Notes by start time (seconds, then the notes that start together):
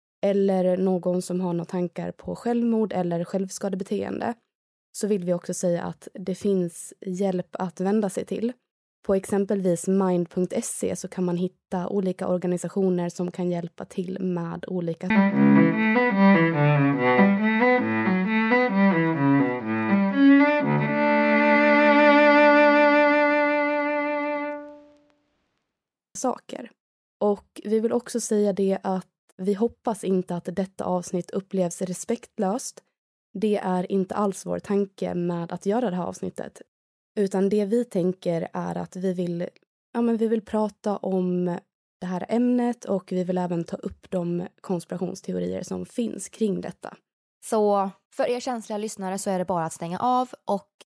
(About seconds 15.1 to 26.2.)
15.16 G3
15.34 C#2
15.56 E3
15.75 A3
15.95 B3
16.13 G3
16.35 E3
16.55 D3
16.76 C#3
16.96 B2
17.18 G3
17.40 A3
17.62 B3
17.82 A2
18.06 F#3
18.27 A3
18.51 B3
18.71 G3
18.93 E3
19.17 C#3
19.40 B2
19.63 A2
19.89 G3
20.14 C#4
20.40 D4
20.64 D2
20.85 A3 D4